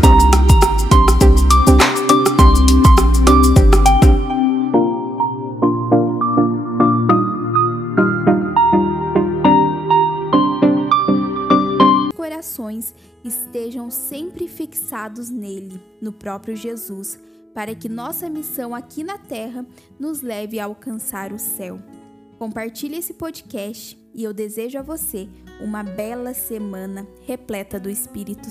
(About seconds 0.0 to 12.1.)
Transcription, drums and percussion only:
0.03 kick, shaker, maracas
0.20 maracas, shaker
0.33 cross-stick, closed hi-hat, shaker, maracas
0.49 kick, maracas, shaker
0.61 cross-stick, maracas, shaker
0.78 maracas, shaker
0.91 kick, closed hi-hat, shaker
1.08 cross-stick, shaker, maracas
1.21 kick, maracas, shaker
1.37 maracas, shaker
1.50 closed hi-hat, maracas, shaker
1.67 maracas, shaker
1.80 cross-stick, clap, maracas, shaker
1.96 maracas, shaker
2.09 closed hi-hat, shaker
2.26 cross-stick, maracas, shaker
2.39 kick, shaker, maracas
2.55 maracas, shaker
2.68 closed hi-hat, shaker, maracas
2.84 kick, maracas, shaker
2.97 cross-stick, maracas, shaker
3.14 maracas, shaker
3.27 cross-stick, closed hi-hat, shaker
3.43 shaker, maracas
3.56 kick, maracas, shaker
3.73 cross-stick, maracas, shaker
3.86 closed hi-hat, shaker, maracas
4.02 kick, cross-stick, high timbale, shaker, maracas

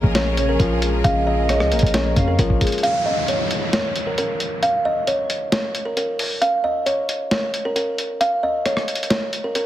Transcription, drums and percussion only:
0.04 kick
0.15 snare, closed hi-hat
0.37 closed hi-hat
0.60 kick, closed hi-hat
0.82 closed hi-hat
1.04 kick, closed hi-hat
1.49 cross-stick, closed hi-hat
1.60 cross-stick
1.72 closed hi-hat
1.79 kick, closed hi-hat
1.87 closed hi-hat
1.94 snare, closed hi-hat
2.16 kick, closed hi-hat
2.39 kick, closed hi-hat
2.50 kick
2.61 kick, closed hi-hat, open hi-hat
2.67 closed hi-hat
2.72 closed hi-hat
2.78 closed hi-hat
2.84 closed hi-hat
3.28 closed hi-hat
3.51 closed hi-hat
3.73 snare, closed hi-hat
3.96 closed hi-hat
4.18 closed hi-hat
4.40 closed hi-hat
4.63 closed hi-hat
5.07 closed hi-hat
5.30 closed hi-hat
5.52 snare, closed hi-hat
5.75 closed hi-hat
5.97 closed hi-hat
6.19 open hi-hat
6.42 closed hi-hat
6.86 closed hi-hat
7.09 closed hi-hat
7.31 snare, closed hi-hat
7.54 closed hi-hat
7.76 closed hi-hat
7.98 closed hi-hat
8.21 closed hi-hat
8.66 cross-stick, closed hi-hat
8.77 cross-stick
8.88 closed hi-hat
8.95 closed hi-hat
9.03 closed hi-hat
9.10 snare, closed hi-hat
9.33 closed hi-hat
9.55 closed hi-hat

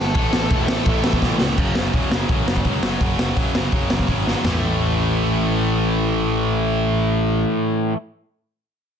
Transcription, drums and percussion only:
0.15 kick, crash
0.33 snare
0.50 kick, crash
0.68 snare
0.86 kick, crash
1.04 snare
1.13 kick
1.22 kick, snare
1.40 snare
1.58 kick, crash
1.75 snare
1.94 kick, open hi-hat
2.11 snare
2.29 kick, open hi-hat
2.48 snare
2.56 kick
2.65 kick, open hi-hat
2.83 snare
3.01 kick, open hi-hat
3.19 snare
3.37 kick, open hi-hat
3.55 snare
3.72 kick, open hi-hat
3.90 snare
3.99 kick
4.08 kick, open hi-hat
4.27 snare
4.45 snare, floor tom, splash

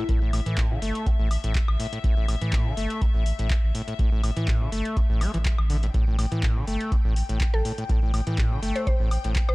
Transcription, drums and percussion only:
0.09 kick, closed hi-hat
0.33 open hi-hat, high woodblock
0.46 closed hi-hat
0.58 kick, clap, closed hi-hat
0.82 open hi-hat
0.95 closed hi-hat
1.06 kick, closed hi-hat
1.31 open hi-hat, high woodblock
1.44 closed hi-hat
1.55 kick, clap, closed hi-hat
1.68 high woodblock
1.80 open hi-hat
1.93 closed hi-hat
2.04 kick, closed hi-hat
2.28 open hi-hat, high woodblock
2.41 closed hi-hat
2.53 kick, clap, closed hi-hat
2.77 open hi-hat
2.90 closed hi-hat
3.02 kick, closed hi-hat
3.26 open hi-hat
3.39 closed hi-hat
3.50 kick, clap, closed hi-hat
3.75 open hi-hat
3.88 closed hi-hat
3.99 kick, closed hi-hat
4.24 open hi-hat, high woodblock
4.37 closed hi-hat
4.48 kick, clap, closed hi-hat
4.72 open hi-hat
4.85 closed hi-hat
4.97 kick, closed hi-hat
5.21 open hi-hat, high woodblock
5.34 closed hi-hat
5.45 kick, clap, closed hi-hat
5.58 high woodblock
5.70 open hi-hat
5.83 closed hi-hat
5.94 kick, closed hi-hat
6.19 open hi-hat, high woodblock
6.32 closed hi-hat
6.43 kick, clap, closed hi-hat
6.67 open hi-hat
6.81 closed hi-hat
6.92 kick, closed hi-hat
7.16 open hi-hat
7.29 closed hi-hat
7.41 kick, clap, closed hi-hat
7.65 open hi-hat
7.78 closed hi-hat
7.89 kick, closed hi-hat
8.14 open hi-hat, high woodblock
8.27 closed hi-hat
8.38 kick, clap, closed hi-hat
8.63 open hi-hat
8.76 closed hi-hat
8.87 kick, closed hi-hat
9.11 open hi-hat, high woodblock
9.24 closed hi-hat
9.36 kick, clap, closed hi-hat
9.49 high woodblock

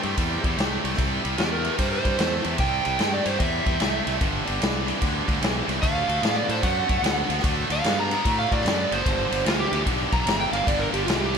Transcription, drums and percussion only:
0.03 ride
0.17 kick, ride
0.44 kick, ride
0.58 snare, ride
0.85 ride
0.94 snare
0.98 kick, ride
1.25 ride
1.38 snare, ride
1.65 ride
1.78 kick, ride
2.05 kick, ride
2.19 snare, ride
2.44 ride
2.58 kick, ride
2.85 ride
2.99 snare, ride
3.26 ride
3.40 kick, ride
3.66 kick, ride
3.80 snare, ride
4.07 ride
4.21 kick, ride
4.47 ride
4.62 snare, ride
4.88 ride
5.02 kick, ride
5.28 kick, ride
5.42 snare, ride
5.69 ride
5.83 kick, ride
6.09 ride
6.23 snare, ride
6.49 ride
6.63 kick, ride
6.89 kick, ride
7.04 snare, ride
7.30 ride
7.39 snare
7.44 kick, ride
7.70 ride
7.84 snare, ride
8.11 ride
8.25 kick, ride
8.52 kick, ride
8.61 snare
8.66 snare, ride
8.92 ride
9.06 kick, ride
9.32 ride
9.46 snare, ride
9.73 ride
9.86 kick, ride
10.12 kick, ride
10.27 snare, ride
10.53 ride
10.67 kick, ride
10.94 ride
11.08 snare, ride

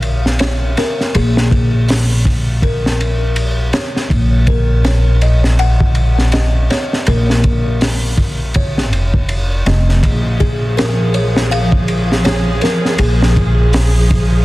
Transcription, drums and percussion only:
0.02 ride
0.26 snare
0.39 snare, ride
0.77 snare, ride
1.01 snare
1.15 ride
1.37 snare
1.51 kick, ride
1.89 snare, open hi-hat
2.25 kick, ride
2.62 kick, ride
2.86 snare
3.00 ride
3.36 ride
3.73 snare, ride
3.96 snare
4.10 kick, ride
4.47 kick, ride
4.85 snare, ride
5.21 ride
5.44 snare
5.59 ride
5.80 kick
5.95 ride
6.18 snare
6.32 snare, ride
6.70 snare, ride
6.93 snare
7.07 ride
7.30 snare
7.44 kick, ride
7.81 snare, open hi-hat
8.17 kick, ride
8.54 kick, ride
8.78 snare
8.93 ride
9.14 kick
9.29 ride
9.66 snare, ride
9.89 snare
10.03 kick, ride
10.40 kick, ride
10.78 snare, ride
11.14 ride
11.36 snare
11.52 ride
11.72 kick
11.88 ride
12.12 snare
12.25 snare, ride
12.61 snare, ride
12.85 snare
12.98 ride
13.22 snare
13.36 kick, ride
13.73 snare, open hi-hat
14.10 kick, ride

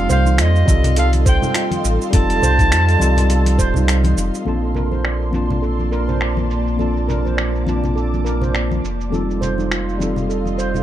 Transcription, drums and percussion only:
0.09 low conga, cabasa
0.25 high conga, cabasa
0.38 finger snap, closed hi-hat, cabasa
0.56 cabasa
0.68 kick, high conga, cabasa
0.84 closed hi-hat, low conga, cabasa
0.96 closed hi-hat, cabasa
1.13 closed hi-hat, high conga, cabasa
1.26 kick, cabasa
1.42 low conga, cabasa
1.54 finger snap, closed hi-hat, cabasa
1.71 closed hi-hat, high conga, cabasa
1.85 cabasa
2.01 cabasa
2.13 kick, closed hi-hat, high conga, cabasa
2.30 closed hi-hat, cabasa
2.42 low conga, cabasa
2.58 kick, closed hi-hat, high conga, cabasa
2.72 finger snap, closed hi-hat, cabasa
2.89 closed hi-hat, cabasa
3.00 high conga, cabasa
3.17 closed hi-hat, low conga, cabasa
3.30 closed hi-hat, cabasa
3.45 closed hi-hat, high conga, cabasa
3.59 kick, cabasa
3.74 low conga, cabasa
3.88 finger snap, closed hi-hat, cabasa
4.04 closed hi-hat, high conga, cabasa
4.17 cabasa
4.34 cabasa
4.45 high conga, cabasa
4.64 cabasa
4.75 low conga, cabasa
4.92 high conga, cabasa
5.05 finger snap, cabasa
5.22 cabasa
5.33 high conga, cabasa
5.50 low conga, cabasa
5.63 cabasa
5.80 high conga, cabasa
5.92 cabasa
6.09 low conga, cabasa
6.21 finger snap, cabasa
6.37 high conga, cabasa
6.51 cabasa
6.67 cabasa
6.79 high conga, cabasa
6.97 cabasa
7.09 low conga, cabasa
7.25 high conga, cabasa
7.38 finger snap, cabasa
7.55 cabasa
7.67 high conga, cabasa
7.84 low conga, cabasa
7.97 cabasa
8.14 high conga, cabasa
8.26 cabasa
8.41 low conga, cabasa
8.55 finger snap, cabasa
8.71 high conga, cabasa
8.85 cabasa
9.01 cabasa
9.13 high conga, cabasa
9.31 cabasa
9.42 low conga, cabasa
9.58 high conga, cabasa
9.71 finger snap, cabasa
9.89 cabasa
10.00 high conga, cabasa
10.16 low conga, cabasa
10.30 cabasa
10.45 high conga, cabasa
10.59 cabasa
10.74 low conga, cabasa

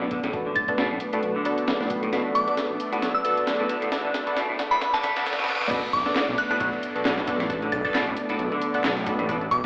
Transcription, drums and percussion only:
0.01 snare
0.11 kick, closed hi-hat
0.23 snare, closed hi-hat
0.33 kick, closed hi-hat
0.56 kick, closed hi-hat
0.68 kick, closed hi-hat
0.78 snare, closed hi-hat
1.00 closed hi-hat
1.13 closed hi-hat
1.23 closed hi-hat
1.45 closed hi-hat
1.58 closed hi-hat
1.68 snare, closed hi-hat
1.81 snare
1.90 kick, closed hi-hat
2.03 closed hi-hat
2.13 snare, closed hi-hat
2.35 closed hi-hat
2.48 closed hi-hat
2.57 snare, closed hi-hat
2.80 closed hi-hat
2.92 closed hi-hat
3.02 snare, closed hi-hat
3.25 closed hi-hat
3.37 closed hi-hat
3.47 snare, closed hi-hat
3.69 closed hi-hat
3.82 closed hi-hat
3.92 snare, closed hi-hat
4.14 snare, closed hi-hat
4.27 closed hi-hat
4.37 snare, closed hi-hat
4.59 snare, closed hi-hat
4.72 closed hi-hat
4.81 snare, closed hi-hat
4.94 snare
5.03 snare, closed hi-hat
5.16 snare, closed hi-hat
5.26 snare, closed hi-hat
5.33 snare
5.39 snare
5.44 snare
5.48 snare, closed hi-hat
5.55 snare
5.61 snare, closed hi-hat
5.66 snare
5.71 kick, closed hi-hat, crash
5.83 closed hi-hat
5.93 kick, closed hi-hat
6.06 snare, closed hi-hat
6.16 snare, clap, closed hi-hat
6.28 closed hi-hat
6.38 closed hi-hat
6.51 closed hi-hat
6.60 kick, closed hi-hat
6.73 closed hi-hat
6.83 closed hi-hat
6.96 closed hi-hat
7.05 snare, clap, closed hi-hat
7.18 snare, closed hi-hat
7.27 kick, closed hi-hat
7.40 snare, closed hi-hat
7.50 kick, closed hi-hat
7.62 closed hi-hat
7.72 kick, closed hi-hat
7.85 kick, closed hi-hat
7.94 snare, clap, closed hi-hat
8.07 closed hi-hat
8.17 closed hi-hat
8.29 closed hi-hat
8.39 closed hi-hat
8.52 closed hi-hat
8.62 closed hi-hat
8.74 closed hi-hat
8.84 snare, clap, closed hi-hat
8.97 snare, closed hi-hat
9.06 kick, closed hi-hat
9.19 closed hi-hat
9.29 kick, closed hi-hat
9.41 closed hi-hat
9.51 kick, closed hi-hat

